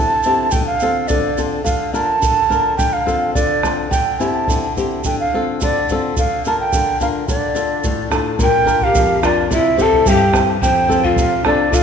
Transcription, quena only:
0.00 0.53 A5 loud
0.52 0.66 G5 medium
0.66 1.09 F5 medium
1.08 1.51 D5 medium
1.64 1.91 F5 loud
1.94 2.75 A5 loud
2.77 2.95 G5 medium
2.93 3.34 F5 medium
3.34 3.74 D5 medium
3.91 4.21 G5 medium
4.19 4.78 A5 medium
5.06 5.18 G5 medium
5.20 5.59 F5 medium
5.63 6.01 D5 medium
6.18 6.44 F5 medium
6.46 6.59 A5 medium
6.60 6.98 G5 loud
7.02 7.08 F5 medium
7.28 8.08 D5 medium
8.43 8.85 G5 loud
8.84 9.27 F5 loud
9.25 9.52 D5 medium
9.52 9.83 E5 loud
9.82 10.09 A5 loud
10.08 10.49 G5 loud
10.62 11.06 G5 loud
11.05 11.46 F5 loud
11.47 11.76 D5 medium
11.74 11.83 F5 loud

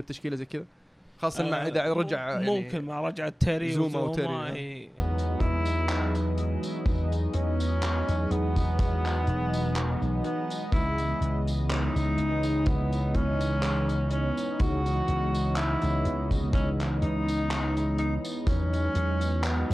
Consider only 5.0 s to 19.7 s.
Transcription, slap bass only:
5.00 5.40 E2 medium
5.41 6.55 E2 medium
6.86 7.26 E2 loud
7.34 8.01 E2 medium
8.09 8.27 E2 loud
8.31 9.27 E2 medium
9.27 9.94 E1 medium
10.02 10.20 B1 medium
10.72 11.12 C#2 loud
11.21 11.88 C#2 medium
11.95 12.14 C#2 loud
12.17 13.14 C#2 medium
13.15 14.30 C#2 medium
14.60 15.00 C#2 loud
15.08 15.75 C#2 medium
15.83 16.01 C#2 loud
16.05 17.01 C#2 medium
17.02 18.17 C#2 medium
18.47 18.87 E2 loud
18.96 19.62 E2 medium
19.70 19.73 E2 loud

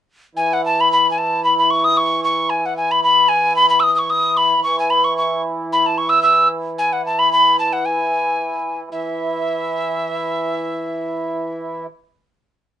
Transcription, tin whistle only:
0.37 0.55 G#5 medium
0.53 0.64 F#5 medium
0.65 0.82 A5 medium
0.81 0.91 B5 medium
0.92 1.10 B5 medium
1.11 1.19 G#5 medium
1.18 1.44 A5 medium
1.44 1.57 B5 medium
1.58 1.72 B5 medium
1.70 1.86 C#6 medium
1.84 1.99 D#6 loud
1.97 2.23 C#6 loud
2.24 2.51 C#6 medium
2.50 2.67 G#5 medium
2.66 2.76 F#5 medium
2.77 2.93 G#5 medium
2.91 3.03 B5 medium
3.03 3.30 B5 medium
3.29 3.55 G#5 medium
3.56 3.69 B5 loud
3.70 3.81 B5 medium
3.80 3.94 D#6 medium
3.80 3.85 E6 medium
3.95 4.11 C#6 medium
3.95 4.00 D#6 medium
4.10 4.38 D#6 medium
4.37 4.63 B5 medium
4.63 4.77 C#6 medium
4.79 4.92 G#5 medium
4.90 5.06 B5 medium
5.04 5.17 C#6 medium
5.18 5.42 C#6 medium
5.72 5.88 B5 medium
5.86 5.99 A5 medium
5.98 6.11 C#6 medium
6.09 6.22 E6 loud
6.23 6.48 E6 medium
6.78 6.94 G#5 medium
6.93 7.04 F#5 medium
7.06 7.20 A5 medium
7.19 7.31 B5 loud
7.32 7.57 B5 loud
7.59 7.74 A5 medium
7.73 7.87 F#5 medium
7.85 8.80 G#5 medium
8.92 11.84 E5 medium

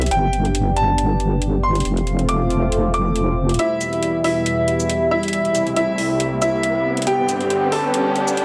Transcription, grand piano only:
0.11 0.69 G5 medium
0.76 1.56 A5 medium
1.63 2.21 C6 medium
2.29 2.86 D6 medium
2.94 3.51 D6 medium
3.59 4.16 E4 medium
3.59 4.16 E5 medium
4.24 5.03 E4 medium
4.24 5.03 E5 medium
5.11 5.69 E4 medium
5.11 5.69 E5 medium
5.76 6.34 E4 medium
5.76 6.34 E5 medium
6.42 6.99 E4 medium
6.42 6.99 E5 medium
7.07 7.64 G4 medium
7.07 7.64 G5 loud
7.72 8.44 A4 medium
7.72 8.44 A5 medium

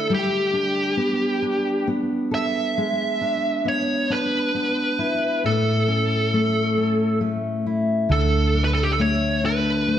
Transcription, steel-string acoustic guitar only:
0.00 0.93 D3 soft
0.00 0.97 A3 soft
0.00 0.53 D4 soft
0.00 0.19 E4 soft
0.10 2.77 G3 medium
0.53 1.42 D4 soft
0.97 1.87 B3 soft
1.42 3.21 D4 soft
1.87 3.65 B3 soft
2.31 2.85 A4 soft
2.78 5.44 G#3 medium
3.21 4.09 D4 soft
3.65 4.54 B3 soft
4.10 5.53 D4 soft
4.55 5.53 B3 soft
4.99 7.66 E4 soft
5.44 8.11 A2 medium
5.88 6.76 C#4 soft
6.34 7.20 A3 soft
6.77 8.20 C#4 soft
7.21 8.99 A3 soft
7.66 8.20 E4 soft
8.09 9.98 D3 medium
8.55 9.42 D4 soft
8.99 9.86 A3 soft
9.44 9.98 D4 soft
9.87 9.98 A3 soft

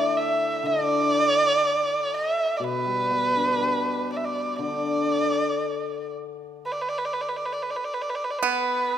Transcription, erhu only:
0.00 0.18 D5 medium
0.17 0.68 E5 medium
0.67 2.16 D5 loud
2.14 2.59 E5 medium
2.57 2.66 D5 medium
2.64 4.11 B4 medium
4.12 4.18 D5 medium
4.17 4.27 E5 medium
4.25 4.60 D5 medium
4.61 6.10 D5 medium
6.66 6.73 B4 medium
6.72 6.83 D5 medium
6.81 6.90 B4 medium
6.89 7.00 D5 medium
6.98 7.07 B4 medium
7.05 7.15 D5 medium
7.14 7.23 B4 medium
7.21 7.30 D5 medium
7.29 7.38 B4 medium
7.37 7.47 D5 medium
7.45 7.55 B4 medium
7.53 7.64 D5 medium
7.63 7.72 B4 medium
7.70 7.78 D5 medium
7.76 7.86 B4 medium
7.84 7.95 D5 medium
7.94 8.03 B4 medium
8.02 8.11 D5 medium
8.10 8.17 B4 medium
8.15 8.26 D5 medium
8.24 8.32 B4 medium
8.30 8.40 D5 medium
8.39 8.98 B4 medium

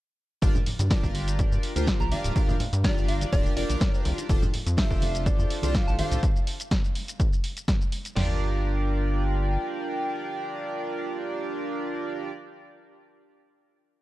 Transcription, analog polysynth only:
0.42 0.55 D4 loud
0.42 0.55 F4 medium
0.42 0.55 G4 medium
0.42 0.55 A#4 medium
0.42 0.56 D5 loud
0.90 1.73 D4 medium
0.90 1.73 F4 medium
0.90 1.73 G4 medium
0.90 1.73 A#4 medium
0.90 1.73 D5 medium
1.76 2.09 D4 medium
1.76 2.09 F4 medium
1.76 2.09 G4 medium
1.76 2.09 A#4 medium
1.76 2.09 C5 medium
2.11 2.33 D4 medium
2.11 2.33 F4 medium
2.11 2.33 G4 medium
2.11 2.33 A#4 medium
2.11 2.33 D5 medium
2.35 2.56 D4 medium
2.35 2.56 F4 medium
2.35 2.56 G4 medium
2.35 2.56 A#4 medium
2.35 2.56 D5 loud
2.84 3.30 D4 loud
2.84 3.30 F4 medium
2.84 3.30 G4 medium
2.84 3.30 A#4 medium
2.84 3.30 D5 loud
3.32 3.52 D4 loud
3.32 3.53 F4 medium
3.32 3.53 G4 medium
3.32 3.53 A#4 medium
3.32 3.53 D5 loud
3.56 4.26 D4 medium
3.56 4.26 F4 medium
3.56 4.27 G4 medium
3.56 4.27 A#4 medium
3.56 4.27 D5 medium
4.29 4.42 D4 loud
4.29 4.42 F4 medium
4.29 4.43 G4 medium
4.29 4.43 A4 medium
4.29 4.43 C5 loud
4.77 5.60 D4 medium
4.77 5.60 F4 medium
4.77 5.60 G4 medium
4.77 5.60 A4 medium
4.77 5.60 C5 medium
5.63 5.96 D4 medium
5.63 5.96 F4 medium
5.63 5.96 G4 medium
5.63 5.96 A4 medium
5.63 5.96 C5 medium
5.98 6.20 D4 medium
5.98 6.20 F4 medium
5.98 6.20 G4 medium
5.98 6.20 A4 medium
5.98 6.20 C5 loud
8.15 12.30 D4 medium
8.15 12.30 F4 medium
8.15 12.30 G4 medium
8.15 12.31 A#4 medium
8.15 12.31 D5 loud

